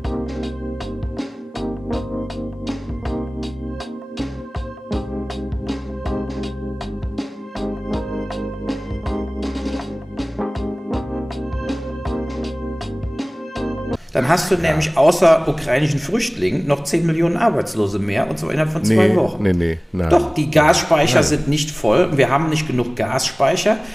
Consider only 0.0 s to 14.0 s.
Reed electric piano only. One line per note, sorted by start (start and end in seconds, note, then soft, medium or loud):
0.00 0.04 A#3 medium
0.00 0.05 C4 medium
0.00 0.06 D#4 medium
0.00 0.07 G4 medium
0.04 0.23 A#3 medium
0.04 0.24 C4 medium
0.04 0.24 D#4 medium
0.04 0.25 G4 medium
1.54 1.88 A#3 medium
1.54 1.89 C4 medium
1.54 1.89 D#4 medium
1.54 1.90 G4 medium
1.91 3.01 A#3 medium
1.91 3.01 C4 medium
1.91 3.02 D#4 medium
1.95 3.03 C5 medium
3.03 4.88 A#3 medium
3.03 4.88 C4 medium
3.03 4.89 D#4 medium
3.08 4.90 G4 medium
4.91 6.01 G#3 medium
4.91 6.01 C4 medium
4.91 6.02 D#4 medium
4.95 6.03 G4 medium
6.05 6.23 G#3 medium
6.05 6.24 C4 medium
6.05 6.24 D#4 medium
6.05 6.25 G4 medium
7.55 7.89 G#3 medium
7.55 7.89 C4 medium
7.55 7.90 D#4 medium
7.55 7.90 G4 medium
7.91 9.01 G#3 medium
7.91 9.02 C4 medium
7.91 9.02 D#4 medium
7.96 9.03 A#4 medium
9.03 10.34 G#3 medium
9.03 10.35 C4 medium
9.03 10.36 D#4 medium
9.08 10.37 G4 medium
10.39 10.89 G#3 medium
10.39 10.89 C4 medium
10.39 10.89 D#4 medium
10.39 10.90 G4 loud
10.91 12.01 A#3 medium
10.91 12.02 C4 medium
10.91 12.02 D#4 medium
10.96 12.03 G4 medium
12.05 12.24 A#3 medium
12.05 12.24 C4 medium
12.05 12.25 D#4 medium
12.05 12.25 G4 medium
13.55 13.89 A#3 medium
13.55 13.89 C4 medium
13.55 13.90 D#4 medium
13.55 13.90 G4 medium
13.91 13.96 A#3 medium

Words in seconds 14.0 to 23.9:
Dann hast du ja. nämlich außer ukrainischen Flüchtlingen noch 10 Millionen Arbeitslose mehr und zwar innerhalb von zwei nee, Wochen. Nee, nee, nein. Doch, die Gasspeicher nein. sind nicht voll. Wir haben nicht genug Gasspeicher.